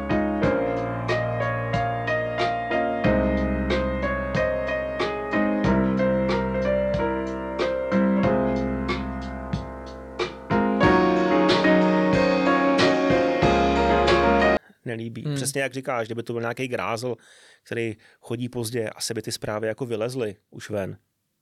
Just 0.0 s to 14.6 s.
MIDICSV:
0, 0, Header, 1, 5, 480
1, 0, Start_track
1, 0, Tempo, 649351
1, 324, Time_signature, 4, 2, 24, 8
1, 10770, End_track
2, 0, Start_track
2, 0, Title_t, "French horn"
2, 0, Program_c, 0, 60
2, 8004, Note_on_c, 0, 65, 92
2, 8455, Note_off_c, 0, 65, 0
2, 8476, Note_on_c, 0, 63, 90
2, 8727, Note_on_c, 0, 61, 89
2, 8738, Note_off_c, 0, 63, 0
2, 9918, Note_off_c, 0, 61, 0
2, 9923, Note_on_c, 0, 65, 91
2, 10370, Note_off_c, 0, 65, 0
2, 10393, Note_on_c, 0, 65, 93
2, 10770, Note_off_c, 0, 65, 0
2, 10770, End_track
3, 0, Start_track
3, 0, Title_t, "Grand piano"
3, 0, Program_c, 1, 0
3, 0, Control_c, 1, 64, 127
3, 0, Note_on_c, 1, 37, 44
3, 0, Note_on_c, 1, 49, 43
3, 0, Note_on_c, 1, 56, 51
3, 0, Note_on_c, 1, 63, 48
3, 0, Note_on_c, 1, 65, 46
3, 0, Note_on_c, 1, 73, 62
3, 68, Note_off_c, 1, 56, 0
3, 68, Note_on_c, 1, 56, 50
3, 69, Note_off_c, 1, 63, 0
3, 69, Note_on_c, 1, 63, 48
3, 70, Note_off_c, 1, 65, 0
3, 70, Note_on_c, 1, 65, 48
3, 70, Note_on_c, 1, 75, 55
3, 168, Note_off_c, 1, 73, 0
3, 234, Note_off_c, 1, 56, 0
3, 234, Note_off_c, 1, 63, 0
3, 235, Note_off_c, 1, 65, 0
3, 235, Note_off_c, 1, 75, 0
3, 291, Note_off_c, 1, 37, 0
3, 293, Note_off_c, 1, 49, 0
3, 308, Note_on_c, 1, 58, 65
3, 313, Note_on_c, 1, 46, 56
3, 313, Note_on_c, 1, 65, 60
3, 314, Note_on_c, 1, 34, 56
3, 315, Note_on_c, 1, 61, 61
3, 317, Note_on_c, 1, 72, 68
3, 333, Control_c, 1, 64, 0
3, 469, Control_c, 1, 64, 127
3, 806, Note_on_c, 1, 75, 75
3, 949, Note_off_c, 1, 58, 0
3, 952, Note_off_c, 1, 65, 0
3, 953, Note_off_c, 1, 61, 0
3, 954, Note_off_c, 1, 72, 0
3, 1030, Note_off_c, 1, 75, 0
3, 1036, Note_on_c, 1, 73, 65
3, 1271, Note_off_c, 1, 73, 0
3, 1280, Note_on_c, 1, 77, 71
3, 1282, Note_on_c, 1, 73, 52
3, 1532, Note_off_c, 1, 77, 0
3, 1534, Note_on_c, 1, 75, 75
3, 1759, Note_on_c, 1, 77, 78
3, 1779, Note_off_c, 1, 75, 0
3, 1994, Note_off_c, 1, 77, 0
3, 1997, Note_on_c, 1, 58, 51
3, 2003, Note_on_c, 1, 75, 64
3, 2004, Note_on_c, 1, 61, 52
3, 2004, Note_on_c, 1, 65, 53
3, 2005, Note_on_c, 1, 77, 72
3, 2161, Note_off_c, 1, 58, 0
3, 2165, Note_off_c, 1, 61, 0
3, 2165, Note_off_c, 1, 65, 0
3, 2165, Note_off_c, 1, 75, 0
3, 2215, Note_off_c, 1, 46, 0
3, 2216, Note_off_c, 1, 34, 0
3, 2218, Note_off_c, 1, 73, 0
3, 2246, Note_on_c, 1, 48, 50
3, 2246, Note_on_c, 1, 75, 74
3, 2248, Note_on_c, 1, 36, 50
3, 2248, Note_on_c, 1, 56, 58
3, 2251, Note_on_c, 1, 63, 51
3, 2251, Note_on_c, 1, 72, 65
3, 2253, Note_on_c, 1, 60, 51
3, 2255, Note_off_c, 1, 77, 0
3, 2259, Control_c, 1, 64, 0
3, 2369, Control_c, 1, 64, 127
3, 2726, Note_off_c, 1, 72, 0
3, 2737, Note_on_c, 1, 72, 68
3, 2742, Note_off_c, 1, 75, 0
3, 2880, Note_off_c, 1, 56, 0
3, 2882, Note_off_c, 1, 60, 0
3, 2882, Note_off_c, 1, 63, 0
3, 2957, Note_off_c, 1, 72, 0
3, 2977, Note_on_c, 1, 73, 67
3, 3220, Note_off_c, 1, 73, 0
3, 3221, Note_on_c, 1, 72, 53
3, 3227, Note_on_c, 1, 75, 68
3, 3450, Note_off_c, 1, 75, 0
3, 3461, Note_on_c, 1, 75, 71
3, 3699, Note_on_c, 1, 68, 67
3, 3701, Note_off_c, 1, 75, 0
3, 3936, Note_on_c, 1, 56, 58
3, 3939, Note_on_c, 1, 75, 66
3, 3943, Note_on_c, 1, 63, 53
3, 3944, Note_on_c, 1, 60, 51
3, 4089, Note_off_c, 1, 56, 0
3, 4090, Note_off_c, 1, 75, 0
3, 4092, Note_off_c, 1, 60, 0
3, 4092, Note_off_c, 1, 63, 0
3, 4134, Note_off_c, 1, 48, 0
3, 4135, Note_off_c, 1, 36, 0
3, 4142, Note_off_c, 1, 68, 0
3, 4142, Note_off_c, 1, 72, 0
3, 4177, Control_c, 1, 64, 0
3, 4177, Note_on_c, 1, 60, 57
3, 4178, Note_on_c, 1, 55, 59
3, 4179, Note_on_c, 1, 36, 51
3, 4180, Note_on_c, 1, 64, 51
3, 4180, Note_on_c, 1, 70, 63
3, 4181, Note_on_c, 1, 48, 49
3, 4292, Control_c, 1, 64, 127
3, 4429, Note_on_c, 1, 72, 68
3, 4659, Note_off_c, 1, 70, 0
3, 4663, Note_off_c, 1, 72, 0
3, 4670, Note_on_c, 1, 70, 65
3, 4801, Note_off_c, 1, 55, 0
3, 4801, Note_off_c, 1, 60, 0
3, 4802, Note_off_c, 1, 64, 0
3, 4836, Note_on_c, 1, 72, 55
3, 4851, Note_off_c, 1, 70, 0
3, 4886, Note_off_c, 1, 72, 0
3, 4915, Note_on_c, 1, 74, 65
3, 5146, Note_off_c, 1, 74, 0
3, 5165, Note_on_c, 1, 64, 47
3, 5171, Note_on_c, 1, 70, 67
3, 5626, Note_on_c, 1, 72, 63
3, 5640, Note_off_c, 1, 70, 0
3, 5840, Note_off_c, 1, 64, 0
3, 5841, Note_off_c, 1, 72, 0
3, 5850, Note_on_c, 1, 55, 57
3, 5851, Note_on_c, 1, 60, 52
3, 5851, Note_on_c, 1, 64, 50
3, 5852, Note_on_c, 1, 72, 60
3, 6003, Note_off_c, 1, 55, 0
3, 6004, Note_off_c, 1, 60, 0
3, 6004, Note_off_c, 1, 64, 0
3, 6004, Note_off_c, 1, 72, 0
3, 6038, Note_on_c, 1, 73, 44
3, 6059, Note_off_c, 1, 36, 0
3, 6060, Note_off_c, 1, 48, 0
3, 6084, Note_on_c, 1, 60, 52
3, 6086, Note_off_c, 1, 73, 0
3, 6088, Note_on_c, 1, 65, 49
3, 6089, Control_c, 1, 64, 0
3, 6090, Note_on_c, 1, 56, 54
3, 6091, Note_on_c, 1, 72, 60
3, 6092, Note_on_c, 1, 36, 50
3, 6093, Note_on_c, 1, 48, 52
3, 6107, Note_on_c, 1, 68, 44
3, 6241, Control_c, 1, 64, 127
3, 6713, Note_off_c, 1, 60, 0
3, 6715, Note_off_c, 1, 65, 0
3, 6716, Note_off_c, 1, 56, 0
3, 6716, Note_off_c, 1, 72, 0
3, 7508, Note_off_c, 1, 68, 0
3, 7760, Note_on_c, 1, 56, 68
3, 7765, Note_on_c, 1, 60, 62
3, 7769, Note_on_c, 1, 65, 55
3, 7769, Note_on_c, 1, 70, 72
3, 7921, Note_off_c, 1, 56, 0
3, 7923, Note_off_c, 1, 60, 0
3, 7925, Note_off_c, 1, 65, 0
3, 7925, Note_off_c, 1, 70, 0
3, 7982, Note_off_c, 1, 36, 0
3, 7982, Note_off_c, 1, 48, 0
3, 7987, Note_on_c, 1, 73, 94
3, 8002, Note_on_c, 1, 51, 58
3, 8003, Note_on_c, 1, 54, 70
3, 8004, Note_on_c, 1, 66, 74
3, 8006, Note_on_c, 1, 61, 58
3, 8008, Note_on_c, 1, 63, 58
3, 8009, Note_on_c, 1, 39, 61
3, 8010, Note_on_c, 1, 70, 75
3, 8016, Control_c, 1, 64, 0
3, 8161, Control_c, 1, 64, 127
3, 8241, Note_off_c, 1, 54, 0
3, 8242, Note_off_c, 1, 61, 0
3, 8243, Note_off_c, 1, 63, 0
3, 8244, Note_off_c, 1, 70, 0
3, 8354, Note_on_c, 1, 54, 64
3, 8361, Note_on_c, 1, 68, 74
3, 8363, Note_on_c, 1, 63, 57
3, 8364, Note_on_c, 1, 61, 59
3, 8517, Note_off_c, 1, 54, 0
3, 8521, Note_off_c, 1, 68, 0
3, 8522, Note_off_c, 1, 61, 0
3, 8522, Note_off_c, 1, 63, 0
3, 8602, Note_on_c, 1, 54, 81
3, 8602, Note_on_c, 1, 61, 76
3, 8604, Note_on_c, 1, 75, 87
3, 8605, Note_on_c, 1, 63, 77
3, 8686, Note_off_c, 1, 73, 0
3, 8695, Note_off_c, 1, 66, 0
3, 8966, Note_off_c, 1, 63, 0
3, 8977, Note_on_c, 1, 63, 54
3, 8980, Note_on_c, 1, 72, 68
3, 9194, Note_off_c, 1, 63, 0
3, 9211, Note_on_c, 1, 65, 62
3, 9214, Note_on_c, 1, 73, 78
3, 9219, Note_off_c, 1, 72, 0
3, 9233, Note_off_c, 1, 54, 0
3, 9233, Note_off_c, 1, 61, 0
3, 9234, Note_off_c, 1, 75, 0
3, 9431, Note_off_c, 1, 65, 0
3, 9432, Note_off_c, 1, 73, 0
3, 9456, Note_on_c, 1, 66, 60
3, 9461, Note_on_c, 1, 75, 82
3, 9673, Note_off_c, 1, 66, 0
3, 9685, Note_on_c, 1, 72, 76
3, 9692, Note_on_c, 1, 65, 61
3, 9698, Note_off_c, 1, 75, 0
3, 9890, Note_off_c, 1, 51, 0
3, 9894, Note_off_c, 1, 39, 0
3, 9918, Note_on_c, 1, 68, 74
3, 9919, Note_on_c, 1, 49, 57
3, 9919, Note_on_c, 1, 58, 63
3, 9922, Note_on_c, 1, 37, 58
3, 9922, Note_on_c, 1, 53, 72
3, 9922, Note_on_c, 1, 61, 61
3, 9931, Control_c, 1, 64, 0
3, 10071, Control_c, 1, 64, 127
3, 10135, Note_off_c, 1, 65, 0
3, 10155, Note_off_c, 1, 68, 0
3, 10156, Note_off_c, 1, 58, 0
3, 10157, Note_off_c, 1, 53, 0
3, 10157, Note_off_c, 1, 61, 0
3, 10171, Note_on_c, 1, 70, 72
3, 10176, Note_off_c, 1, 72, 0
3, 10177, Note_on_c, 1, 61, 60
3, 10262, Note_off_c, 1, 61, 0
3, 10268, Note_on_c, 1, 53, 69
3, 10272, Note_on_c, 1, 58, 60
3, 10273, Note_on_c, 1, 61, 62
3, 10275, Note_on_c, 1, 68, 73
3, 10410, Note_on_c, 1, 73, 78
3, 10412, Note_off_c, 1, 70, 0
3, 10419, Note_on_c, 1, 65, 64
3, 10431, Note_off_c, 1, 53, 0
3, 10433, Note_off_c, 1, 58, 0
3, 10433, Note_off_c, 1, 61, 0
3, 10434, Note_off_c, 1, 68, 0
3, 10515, Note_on_c, 1, 58, 65
3, 10516, Note_on_c, 1, 56, 71
3, 10521, Note_on_c, 1, 61, 67
3, 10522, Note_on_c, 1, 70, 79
3, 10627, Note_off_c, 1, 73, 0
3, 10632, Note_off_c, 1, 65, 0
3, 10655, Note_on_c, 1, 66, 63
3, 10655, Note_on_c, 1, 75, 95
3, 10770, Note_off_c, 1, 37, 0
3, 10770, Note_off_c, 1, 49, 0
3, 10770, Note_off_c, 1, 56, 0
3, 10770, Note_off_c, 1, 58, 0
3, 10770, Note_off_c, 1, 61, 0
3, 10770, Note_off_c, 1, 66, 0
3, 10770, Note_off_c, 1, 70, 0
3, 10770, Note_off_c, 1, 75, 0
3, 10770, End_track
4, 0, Start_track
4, 0, Title_t, "Upright bass"
4, 0, Program_c, 2, 32
4, 0, Note_on_c, 2, 37, 59
4, 303, Note_off_c, 2, 37, 0
4, 317, Note_on_c, 2, 34, 63
4, 2217, Note_off_c, 2, 34, 0
4, 2254, Note_on_c, 2, 36, 67
4, 4138, Note_off_c, 2, 36, 0
4, 4168, Note_on_c, 2, 36, 71
4, 6053, Note_off_c, 2, 36, 0
4, 6085, Note_on_c, 2, 36, 65
4, 7978, Note_off_c, 2, 36, 0
4, 8006, Note_on_c, 2, 39, 73
4, 9892, Note_off_c, 2, 39, 0
4, 9920, Note_on_c, 2, 37, 77
4, 10770, Note_off_c, 2, 37, 0
4, 10770, End_track
5, 0, Start_track
5, 0, Title_t, "Drums"
5, 79, Note_on_c, 9, 36, 48
5, 80, Note_on_c, 9, 42, 36
5, 153, Note_off_c, 9, 36, 0
5, 154, Note_off_c, 9, 42, 0
5, 320, Note_on_c, 9, 36, 68
5, 321, Note_on_c, 9, 42, 50
5, 394, Note_off_c, 9, 36, 0
5, 395, Note_off_c, 9, 42, 0
5, 563, Note_on_c, 9, 42, 40
5, 637, Note_off_c, 9, 42, 0
5, 797, Note_on_c, 9, 42, 49
5, 803, Note_on_c, 9, 37, 64
5, 871, Note_off_c, 9, 42, 0
5, 877, Note_off_c, 9, 37, 0
5, 1044, Note_on_c, 9, 42, 39
5, 1118, Note_off_c, 9, 42, 0
5, 1282, Note_on_c, 9, 42, 56
5, 1285, Note_on_c, 9, 36, 57
5, 1356, Note_off_c, 9, 42, 0
5, 1359, Note_off_c, 9, 36, 0
5, 1527, Note_on_c, 9, 42, 42
5, 1601, Note_off_c, 9, 42, 0
5, 1764, Note_on_c, 9, 42, 52
5, 1770, Note_on_c, 9, 37, 68
5, 1838, Note_off_c, 9, 42, 0
5, 1844, Note_off_c, 9, 37, 0
5, 2010, Note_on_c, 9, 42, 42
5, 2084, Note_off_c, 9, 42, 0
5, 2246, Note_on_c, 9, 42, 53
5, 2250, Note_on_c, 9, 36, 70
5, 2320, Note_off_c, 9, 42, 0
5, 2324, Note_off_c, 9, 36, 0
5, 2488, Note_on_c, 9, 42, 42
5, 2562, Note_off_c, 9, 42, 0
5, 2729, Note_on_c, 9, 42, 48
5, 2735, Note_on_c, 9, 37, 68
5, 2803, Note_off_c, 9, 42, 0
5, 2809, Note_off_c, 9, 37, 0
5, 2971, Note_on_c, 9, 42, 39
5, 3044, Note_off_c, 9, 42, 0
5, 3210, Note_on_c, 9, 42, 55
5, 3213, Note_on_c, 9, 36, 57
5, 3284, Note_off_c, 9, 42, 0
5, 3287, Note_off_c, 9, 36, 0
5, 3448, Note_on_c, 9, 42, 38
5, 3522, Note_off_c, 9, 42, 0
5, 3687, Note_on_c, 9, 42, 52
5, 3693, Note_on_c, 9, 37, 73
5, 3761, Note_off_c, 9, 42, 0
5, 3767, Note_off_c, 9, 37, 0
5, 3924, Note_on_c, 9, 42, 37
5, 3998, Note_off_c, 9, 42, 0
5, 4167, Note_on_c, 9, 42, 52
5, 4170, Note_on_c, 9, 36, 73
5, 4241, Note_off_c, 9, 42, 0
5, 4244, Note_off_c, 9, 36, 0
5, 4411, Note_on_c, 9, 42, 37
5, 4485, Note_off_c, 9, 42, 0
5, 4644, Note_on_c, 9, 42, 50
5, 4650, Note_on_c, 9, 37, 65
5, 4718, Note_off_c, 9, 42, 0
5, 4724, Note_off_c, 9, 37, 0
5, 4888, Note_on_c, 9, 42, 39
5, 4962, Note_off_c, 9, 42, 0
5, 5125, Note_on_c, 9, 42, 54
5, 5129, Note_on_c, 9, 36, 57
5, 5199, Note_off_c, 9, 42, 0
5, 5203, Note_off_c, 9, 36, 0
5, 5369, Note_on_c, 9, 42, 42
5, 5443, Note_off_c, 9, 42, 0
5, 5605, Note_on_c, 9, 42, 55
5, 5611, Note_on_c, 9, 37, 71
5, 5679, Note_off_c, 9, 42, 0
5, 5685, Note_off_c, 9, 37, 0
5, 5848, Note_on_c, 9, 42, 43
5, 5922, Note_off_c, 9, 42, 0
5, 6083, Note_on_c, 9, 42, 55
5, 6086, Note_on_c, 9, 36, 67
5, 6157, Note_off_c, 9, 42, 0
5, 6160, Note_off_c, 9, 36, 0
5, 6325, Note_on_c, 9, 42, 43
5, 6399, Note_off_c, 9, 42, 0
5, 6564, Note_on_c, 9, 42, 56
5, 6570, Note_on_c, 9, 37, 66
5, 6638, Note_off_c, 9, 42, 0
5, 6644, Note_off_c, 9, 37, 0
5, 6809, Note_on_c, 9, 42, 42
5, 6883, Note_off_c, 9, 42, 0
5, 7045, Note_on_c, 9, 36, 57
5, 7049, Note_on_c, 9, 42, 58
5, 7119, Note_off_c, 9, 36, 0
5, 7123, Note_off_c, 9, 42, 0
5, 7289, Note_on_c, 9, 42, 40
5, 7363, Note_off_c, 9, 42, 0
5, 7530, Note_on_c, 9, 42, 51
5, 7536, Note_on_c, 9, 37, 73
5, 7604, Note_off_c, 9, 42, 0
5, 7610, Note_off_c, 9, 37, 0
5, 7768, Note_on_c, 9, 36, 51
5, 7771, Note_on_c, 9, 42, 41
5, 7842, Note_off_c, 9, 36, 0
5, 7845, Note_off_c, 9, 42, 0
5, 8006, Note_on_c, 9, 36, 90
5, 8008, Note_on_c, 9, 51, 62
5, 8080, Note_off_c, 9, 36, 0
5, 8082, Note_off_c, 9, 51, 0
5, 8247, Note_on_c, 9, 51, 48
5, 8321, Note_off_c, 9, 51, 0
5, 8485, Note_on_c, 9, 51, 56
5, 8491, Note_on_c, 9, 38, 79
5, 8559, Note_off_c, 9, 51, 0
5, 8565, Note_off_c, 9, 38, 0
5, 8730, Note_on_c, 9, 51, 46
5, 8804, Note_off_c, 9, 51, 0
5, 8965, Note_on_c, 9, 36, 68
5, 8967, Note_on_c, 9, 51, 66
5, 9039, Note_off_c, 9, 36, 0
5, 9041, Note_off_c, 9, 51, 0
5, 9207, Note_on_c, 9, 51, 50
5, 9281, Note_off_c, 9, 51, 0
5, 9443, Note_on_c, 9, 51, 69
5, 9449, Note_on_c, 9, 38, 90
5, 9517, Note_off_c, 9, 51, 0
5, 9523, Note_off_c, 9, 38, 0
5, 9683, Note_on_c, 9, 36, 58
5, 9684, Note_on_c, 9, 51, 50
5, 9757, Note_off_c, 9, 36, 0
5, 9758, Note_off_c, 9, 51, 0
5, 9922, Note_on_c, 9, 36, 90
5, 9923, Note_on_c, 9, 51, 72
5, 9996, Note_off_c, 9, 36, 0
5, 9997, Note_off_c, 9, 51, 0
5, 10165, Note_on_c, 9, 51, 50
5, 10239, Note_off_c, 9, 51, 0
5, 10397, Note_on_c, 9, 51, 61
5, 10403, Note_on_c, 9, 38, 79
5, 10471, Note_off_c, 9, 51, 0
5, 10477, Note_off_c, 9, 38, 0
5, 10639, Note_on_c, 9, 51, 48
5, 10712, Note_off_c, 9, 51, 0
5, 10770, End_track
0, 0, End_of_file